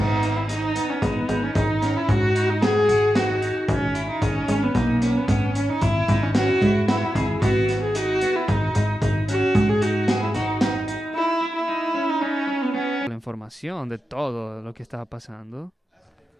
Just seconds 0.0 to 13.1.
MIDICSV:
0, 0, Header, 1, 5, 480
1, 0, Start_track
1, 0, Key_signature, 5, "minor"
1, 0, Tempo, 532860
1, 3320, Time_signature, 7, 2, 24, 8
1, 11773, End_track
2, 0, Start_track
2, 0, Title_t, "Clean electric guitar"
2, 0, Program_c, 0, 27
2, 0, Note_on_c, 0, 59, 70
2, 342, Note_off_c, 0, 59, 0
2, 436, Note_on_c, 0, 63, 67
2, 630, Note_off_c, 0, 63, 0
2, 679, Note_on_c, 0, 59, 59
2, 871, Note_off_c, 0, 59, 0
2, 923, Note_on_c, 0, 63, 64
2, 1114, Note_off_c, 0, 63, 0
2, 1153, Note_on_c, 0, 63, 65
2, 1348, Note_off_c, 0, 63, 0
2, 1398, Note_on_c, 0, 63, 62
2, 1591, Note_off_c, 0, 63, 0
2, 1639, Note_on_c, 0, 61, 55
2, 2024, Note_off_c, 0, 61, 0
2, 2114, Note_on_c, 0, 63, 66
2, 2309, Note_off_c, 0, 63, 0
2, 2356, Note_on_c, 0, 68, 68
2, 2550, Note_off_c, 0, 68, 0
2, 2598, Note_on_c, 0, 66, 65
2, 2791, Note_off_c, 0, 66, 0
2, 2844, Note_on_c, 0, 63, 61
2, 3035, Note_off_c, 0, 63, 0
2, 3078, Note_on_c, 0, 63, 57
2, 3464, Note_off_c, 0, 63, 0
2, 3555, Note_on_c, 0, 64, 62
2, 3749, Note_off_c, 0, 64, 0
2, 3800, Note_on_c, 0, 63, 64
2, 3993, Note_off_c, 0, 63, 0
2, 4040, Note_on_c, 0, 61, 67
2, 4232, Note_off_c, 0, 61, 0
2, 4283, Note_on_c, 0, 63, 71
2, 4475, Note_off_c, 0, 63, 0
2, 4523, Note_on_c, 0, 61, 62
2, 4714, Note_off_c, 0, 61, 0
2, 4765, Note_on_c, 0, 59, 63
2, 4956, Note_off_c, 0, 59, 0
2, 5007, Note_on_c, 0, 61, 59
2, 5197, Note_off_c, 0, 61, 0
2, 5246, Note_on_c, 0, 64, 65
2, 5436, Note_off_c, 0, 64, 0
2, 5485, Note_on_c, 0, 63, 63
2, 5675, Note_off_c, 0, 63, 0
2, 5724, Note_on_c, 0, 61, 62
2, 5915, Note_off_c, 0, 61, 0
2, 5965, Note_on_c, 0, 64, 67
2, 6156, Note_off_c, 0, 64, 0
2, 6202, Note_on_c, 0, 66, 64
2, 6394, Note_off_c, 0, 66, 0
2, 6448, Note_on_c, 0, 68, 65
2, 6638, Note_off_c, 0, 68, 0
2, 6685, Note_on_c, 0, 59, 83
2, 7068, Note_off_c, 0, 59, 0
2, 7166, Note_on_c, 0, 63, 80
2, 7356, Note_off_c, 0, 63, 0
2, 7406, Note_on_c, 0, 59, 70
2, 7596, Note_off_c, 0, 59, 0
2, 7639, Note_on_c, 0, 63, 74
2, 7832, Note_off_c, 0, 63, 0
2, 7879, Note_on_c, 0, 63, 65
2, 8072, Note_off_c, 0, 63, 0
2, 8127, Note_on_c, 0, 63, 66
2, 8316, Note_off_c, 0, 63, 0
2, 8364, Note_on_c, 0, 61, 62
2, 8747, Note_off_c, 0, 61, 0
2, 8842, Note_on_c, 0, 63, 71
2, 9033, Note_off_c, 0, 63, 0
2, 9080, Note_on_c, 0, 68, 62
2, 9272, Note_off_c, 0, 68, 0
2, 9319, Note_on_c, 0, 66, 65
2, 9512, Note_off_c, 0, 66, 0
2, 9563, Note_on_c, 0, 63, 67
2, 9754, Note_off_c, 0, 63, 0
2, 9798, Note_on_c, 0, 63, 63
2, 10184, Note_off_c, 0, 63, 0
2, 10277, Note_on_c, 0, 64, 68
2, 10470, Note_off_c, 0, 64, 0
2, 10521, Note_on_c, 0, 63, 69
2, 10713, Note_off_c, 0, 63, 0
2, 10759, Note_on_c, 0, 61, 60
2, 10952, Note_off_c, 0, 61, 0
2, 11001, Note_on_c, 0, 63, 64
2, 11193, Note_off_c, 0, 63, 0
2, 11235, Note_on_c, 0, 61, 59
2, 11430, Note_off_c, 0, 61, 0
2, 11477, Note_on_c, 0, 59, 67
2, 11670, Note_off_c, 0, 59, 0
2, 11720, Note_on_c, 0, 61, 56
2, 11773, Note_off_c, 0, 61, 0
2, 11773, End_track
3, 0, Start_track
3, 0, Title_t, "Viola"
3, 0, Program_c, 1, 41
3, 0, Note_on_c, 1, 63, 82
3, 328, Note_on_c, 1, 64, 62
3, 341, Note_off_c, 1, 63, 0
3, 435, Note_off_c, 1, 64, 0
3, 441, Note_on_c, 1, 63, 86
3, 802, Note_on_c, 1, 61, 73
3, 816, Note_off_c, 1, 63, 0
3, 921, Note_on_c, 1, 59, 70
3, 934, Note_off_c, 1, 61, 0
3, 1289, Note_on_c, 1, 61, 74
3, 1303, Note_off_c, 1, 59, 0
3, 1397, Note_off_c, 1, 61, 0
3, 1403, Note_on_c, 1, 63, 73
3, 1769, Note_on_c, 1, 64, 70
3, 1783, Note_off_c, 1, 63, 0
3, 1889, Note_on_c, 1, 66, 85
3, 1903, Note_off_c, 1, 64, 0
3, 2246, Note_on_c, 1, 63, 79
3, 2259, Note_off_c, 1, 66, 0
3, 2364, Note_on_c, 1, 68, 107
3, 2378, Note_off_c, 1, 63, 0
3, 2842, Note_on_c, 1, 66, 83
3, 2855, Note_off_c, 1, 68, 0
3, 3201, Note_off_c, 1, 66, 0
3, 3323, Note_on_c, 1, 61, 81
3, 3657, Note_off_c, 1, 61, 0
3, 3686, Note_on_c, 1, 63, 70
3, 3812, Note_on_c, 1, 61, 84
3, 3826, Note_off_c, 1, 63, 0
3, 4170, Note_on_c, 1, 59, 73
3, 4183, Note_off_c, 1, 61, 0
3, 4295, Note_on_c, 1, 58, 67
3, 4308, Note_off_c, 1, 59, 0
3, 4654, Note_on_c, 1, 59, 69
3, 4668, Note_off_c, 1, 58, 0
3, 4767, Note_on_c, 1, 61, 66
3, 4781, Note_off_c, 1, 59, 0
3, 5128, Note_on_c, 1, 63, 77
3, 5141, Note_off_c, 1, 61, 0
3, 5240, Note_on_c, 1, 64, 85
3, 5254, Note_off_c, 1, 63, 0
3, 5610, Note_on_c, 1, 61, 69
3, 5623, Note_off_c, 1, 64, 0
3, 5718, Note_off_c, 1, 61, 0
3, 5723, Note_on_c, 1, 66, 92
3, 6169, Note_off_c, 1, 66, 0
3, 6202, Note_on_c, 1, 64, 70
3, 6536, Note_off_c, 1, 64, 0
3, 6673, Note_on_c, 1, 66, 81
3, 7011, Note_off_c, 1, 66, 0
3, 7053, Note_on_c, 1, 68, 72
3, 7172, Note_on_c, 1, 66, 89
3, 7186, Note_off_c, 1, 68, 0
3, 7529, Note_on_c, 1, 64, 73
3, 7542, Note_off_c, 1, 66, 0
3, 7649, Note_on_c, 1, 63, 71
3, 7663, Note_off_c, 1, 64, 0
3, 8005, Note_off_c, 1, 63, 0
3, 8379, Note_on_c, 1, 66, 86
3, 8727, Note_on_c, 1, 68, 86
3, 8741, Note_off_c, 1, 66, 0
3, 8844, Note_on_c, 1, 66, 79
3, 8857, Note_off_c, 1, 68, 0
3, 9202, Note_off_c, 1, 66, 0
3, 9208, Note_on_c, 1, 64, 60
3, 9313, Note_off_c, 1, 64, 0
3, 9319, Note_on_c, 1, 63, 62
3, 9654, Note_off_c, 1, 63, 0
3, 10042, Note_on_c, 1, 64, 92
3, 10376, Note_off_c, 1, 64, 0
3, 10412, Note_on_c, 1, 64, 81
3, 10893, Note_on_c, 1, 63, 77
3, 10906, Note_off_c, 1, 64, 0
3, 11004, Note_on_c, 1, 61, 82
3, 11018, Note_off_c, 1, 63, 0
3, 11374, Note_on_c, 1, 59, 75
3, 11388, Note_off_c, 1, 61, 0
3, 11479, Note_off_c, 1, 59, 0
3, 11484, Note_on_c, 1, 61, 75
3, 11773, Note_off_c, 1, 61, 0
3, 11773, End_track
4, 0, Start_track
4, 0, Title_t, "Analog synth bass"
4, 0, Program_c, 2, 38
4, 0, Note_on_c, 2, 32, 96
4, 714, Note_off_c, 2, 32, 0
4, 919, Note_on_c, 2, 32, 91
4, 1108, Note_off_c, 2, 32, 0
4, 1162, Note_on_c, 2, 32, 71
4, 1349, Note_off_c, 2, 32, 0
4, 1399, Note_on_c, 2, 32, 86
4, 1776, Note_off_c, 2, 32, 0
4, 1879, Note_on_c, 2, 44, 83
4, 2601, Note_on_c, 2, 32, 96
4, 2614, Note_off_c, 2, 44, 0
4, 3165, Note_off_c, 2, 32, 0
4, 3319, Note_on_c, 2, 32, 106
4, 3696, Note_off_c, 2, 32, 0
4, 3801, Note_on_c, 2, 32, 85
4, 3989, Note_off_c, 2, 32, 0
4, 4040, Note_on_c, 2, 32, 82
4, 4228, Note_off_c, 2, 32, 0
4, 4278, Note_on_c, 2, 35, 83
4, 4655, Note_off_c, 2, 35, 0
4, 4757, Note_on_c, 2, 32, 83
4, 5135, Note_off_c, 2, 32, 0
4, 5239, Note_on_c, 2, 32, 89
4, 5428, Note_off_c, 2, 32, 0
4, 5480, Note_on_c, 2, 32, 95
4, 5857, Note_off_c, 2, 32, 0
4, 5959, Note_on_c, 2, 44, 83
4, 6336, Note_off_c, 2, 44, 0
4, 6443, Note_on_c, 2, 32, 95
4, 6630, Note_off_c, 2, 32, 0
4, 6683, Note_on_c, 2, 32, 95
4, 7435, Note_off_c, 2, 32, 0
4, 7641, Note_on_c, 2, 32, 97
4, 7829, Note_off_c, 2, 32, 0
4, 7884, Note_on_c, 2, 32, 73
4, 8071, Note_off_c, 2, 32, 0
4, 8123, Note_on_c, 2, 32, 77
4, 8498, Note_off_c, 2, 32, 0
4, 8601, Note_on_c, 2, 44, 89
4, 9324, Note_on_c, 2, 32, 94
4, 9338, Note_off_c, 2, 44, 0
4, 9887, Note_off_c, 2, 32, 0
4, 11773, End_track
5, 0, Start_track
5, 0, Title_t, "Drums"
5, 205, Note_on_c, 9, 42, 48
5, 295, Note_off_c, 9, 42, 0
5, 443, Note_on_c, 9, 38, 26
5, 443, Note_on_c, 9, 42, 76
5, 533, Note_off_c, 9, 38, 0
5, 533, Note_off_c, 9, 42, 0
5, 682, Note_on_c, 9, 42, 60
5, 772, Note_off_c, 9, 42, 0
5, 920, Note_on_c, 9, 36, 81
5, 922, Note_on_c, 9, 42, 66
5, 1010, Note_off_c, 9, 36, 0
5, 1012, Note_off_c, 9, 42, 0
5, 1160, Note_on_c, 9, 42, 47
5, 1251, Note_off_c, 9, 42, 0
5, 1398, Note_on_c, 9, 42, 67
5, 1400, Note_on_c, 9, 36, 90
5, 1489, Note_off_c, 9, 42, 0
5, 1490, Note_off_c, 9, 36, 0
5, 1643, Note_on_c, 9, 38, 28
5, 1643, Note_on_c, 9, 42, 44
5, 1733, Note_off_c, 9, 38, 0
5, 1733, Note_off_c, 9, 42, 0
5, 1880, Note_on_c, 9, 36, 85
5, 1880, Note_on_c, 9, 42, 58
5, 1970, Note_off_c, 9, 36, 0
5, 1970, Note_off_c, 9, 42, 0
5, 2123, Note_on_c, 9, 42, 55
5, 2213, Note_off_c, 9, 42, 0
5, 2364, Note_on_c, 9, 38, 96
5, 2364, Note_on_c, 9, 42, 59
5, 2454, Note_off_c, 9, 38, 0
5, 2454, Note_off_c, 9, 42, 0
5, 2604, Note_on_c, 9, 42, 50
5, 2694, Note_off_c, 9, 42, 0
5, 2841, Note_on_c, 9, 38, 88
5, 2841, Note_on_c, 9, 42, 68
5, 2931, Note_off_c, 9, 38, 0
5, 2931, Note_off_c, 9, 42, 0
5, 3083, Note_on_c, 9, 42, 46
5, 3174, Note_off_c, 9, 42, 0
5, 3319, Note_on_c, 9, 36, 97
5, 3319, Note_on_c, 9, 42, 75
5, 3409, Note_off_c, 9, 36, 0
5, 3409, Note_off_c, 9, 42, 0
5, 3558, Note_on_c, 9, 42, 49
5, 3648, Note_off_c, 9, 42, 0
5, 3799, Note_on_c, 9, 36, 99
5, 3799, Note_on_c, 9, 42, 69
5, 3889, Note_off_c, 9, 36, 0
5, 3889, Note_off_c, 9, 42, 0
5, 4039, Note_on_c, 9, 42, 64
5, 4129, Note_off_c, 9, 42, 0
5, 4277, Note_on_c, 9, 38, 27
5, 4277, Note_on_c, 9, 42, 67
5, 4278, Note_on_c, 9, 36, 78
5, 4367, Note_off_c, 9, 38, 0
5, 4367, Note_off_c, 9, 42, 0
5, 4368, Note_off_c, 9, 36, 0
5, 4521, Note_on_c, 9, 38, 27
5, 4521, Note_on_c, 9, 42, 54
5, 4611, Note_off_c, 9, 38, 0
5, 4611, Note_off_c, 9, 42, 0
5, 4759, Note_on_c, 9, 36, 91
5, 4759, Note_on_c, 9, 42, 71
5, 4849, Note_off_c, 9, 36, 0
5, 4849, Note_off_c, 9, 42, 0
5, 5002, Note_on_c, 9, 42, 50
5, 5092, Note_off_c, 9, 42, 0
5, 5237, Note_on_c, 9, 42, 69
5, 5239, Note_on_c, 9, 36, 85
5, 5327, Note_off_c, 9, 42, 0
5, 5329, Note_off_c, 9, 36, 0
5, 5480, Note_on_c, 9, 36, 64
5, 5481, Note_on_c, 9, 42, 57
5, 5571, Note_off_c, 9, 36, 0
5, 5571, Note_off_c, 9, 42, 0
5, 5717, Note_on_c, 9, 38, 97
5, 5717, Note_on_c, 9, 42, 64
5, 5807, Note_off_c, 9, 38, 0
5, 5807, Note_off_c, 9, 42, 0
5, 5961, Note_on_c, 9, 36, 60
5, 5962, Note_on_c, 9, 42, 46
5, 6051, Note_off_c, 9, 36, 0
5, 6052, Note_off_c, 9, 42, 0
5, 6201, Note_on_c, 9, 38, 101
5, 6201, Note_on_c, 9, 42, 76
5, 6291, Note_off_c, 9, 38, 0
5, 6291, Note_off_c, 9, 42, 0
5, 6443, Note_on_c, 9, 36, 58
5, 6446, Note_on_c, 9, 42, 53
5, 6533, Note_off_c, 9, 36, 0
5, 6536, Note_off_c, 9, 42, 0
5, 6683, Note_on_c, 9, 36, 83
5, 6685, Note_on_c, 9, 42, 70
5, 6773, Note_off_c, 9, 36, 0
5, 6775, Note_off_c, 9, 42, 0
5, 6923, Note_on_c, 9, 38, 27
5, 6923, Note_on_c, 9, 42, 50
5, 7014, Note_off_c, 9, 38, 0
5, 7014, Note_off_c, 9, 42, 0
5, 7161, Note_on_c, 9, 42, 74
5, 7251, Note_off_c, 9, 42, 0
5, 7398, Note_on_c, 9, 42, 58
5, 7488, Note_off_c, 9, 42, 0
5, 7642, Note_on_c, 9, 36, 86
5, 7642, Note_on_c, 9, 42, 59
5, 7732, Note_off_c, 9, 36, 0
5, 7732, Note_off_c, 9, 42, 0
5, 7881, Note_on_c, 9, 42, 51
5, 7972, Note_off_c, 9, 42, 0
5, 8122, Note_on_c, 9, 36, 82
5, 8122, Note_on_c, 9, 42, 69
5, 8212, Note_off_c, 9, 36, 0
5, 8212, Note_off_c, 9, 42, 0
5, 8363, Note_on_c, 9, 42, 55
5, 8454, Note_off_c, 9, 42, 0
5, 8602, Note_on_c, 9, 36, 94
5, 8603, Note_on_c, 9, 42, 77
5, 8692, Note_off_c, 9, 36, 0
5, 8693, Note_off_c, 9, 42, 0
5, 8845, Note_on_c, 9, 42, 54
5, 8936, Note_off_c, 9, 42, 0
5, 9080, Note_on_c, 9, 38, 83
5, 9080, Note_on_c, 9, 42, 78
5, 9170, Note_off_c, 9, 38, 0
5, 9170, Note_off_c, 9, 42, 0
5, 9318, Note_on_c, 9, 38, 27
5, 9318, Note_on_c, 9, 42, 50
5, 9408, Note_off_c, 9, 38, 0
5, 9408, Note_off_c, 9, 42, 0
5, 9557, Note_on_c, 9, 38, 94
5, 9557, Note_on_c, 9, 42, 75
5, 9648, Note_off_c, 9, 38, 0
5, 9648, Note_off_c, 9, 42, 0
5, 9801, Note_on_c, 9, 42, 49
5, 9891, Note_off_c, 9, 42, 0
5, 11773, End_track
0, 0, End_of_file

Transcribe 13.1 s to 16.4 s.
la información de todo lo que estaba pasando.